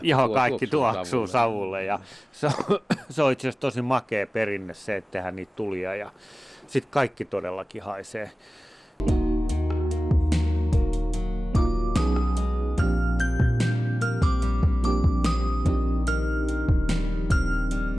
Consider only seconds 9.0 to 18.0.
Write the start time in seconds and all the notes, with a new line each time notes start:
Already playing: F2 D#3 F3 A3 D4
9.07 D#1 D#3 A#3 D#4, kick, closed hi-hat
9.11 F#4
9.49 D#2 D#3, closed hi-hat
9.70 cross-stick
9.91 A#3, closed hi-hat
10.11 D#2, kick
10.32 F#3, snare, closed hi-hat
10.73 D#1 A#3, kick, closed hi-hat
10.93 closed hi-hat
11.14 F#3, closed hi-hat
11.54 D#1 A#3 D#4 D6, kick, closed hi-hat
11.58 F4
11.95 B1 B2 F#3 B3 C#4 D#4 D#6, snare, closed hi-hat
11.99 G#4
12.16 cross-stick
12.37 G#3, closed hi-hat
12.77 A#1 A#2 F3 A#3 C4 D4 F6, kick, closed hi-hat
12.82 G4
13.19 C4 G6, closed hi-hat
13.40 A#2, kick
13.60 G3, snare, closed hi-hat
14.01 A#3 F6, closed hi-hat
14.22 A#1 C4 D6, kick
14.42 G3, closed hi-hat
14.63 A#1, kick
14.83 F3 A#3 C4 D4 D6, closed hi-hat
14.87 G4
15.04 A#1, kick
15.24 C4 D#6, snare, closed hi-hat
15.65 A#1 D#3 F3 C4 D4 D#4, kick, closed hi-hat
15.69 G4
16.07 D#3 F6, closed hi-hat
16.48 C4, closed hi-hat
16.68 D#1, kick
16.89 G3, snare, closed hi-hat
17.30 D#1 C4 F6, kick, closed hi-hat
17.71 G3, closed hi-hat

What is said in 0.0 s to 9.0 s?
Joo, Tuo- kaikki tuoksuu tuoksuu savulle ja se on, se on itse asiassa tosi makea perinne se, että tehdään niitä tulia ja sitten kaikki todellakin haisee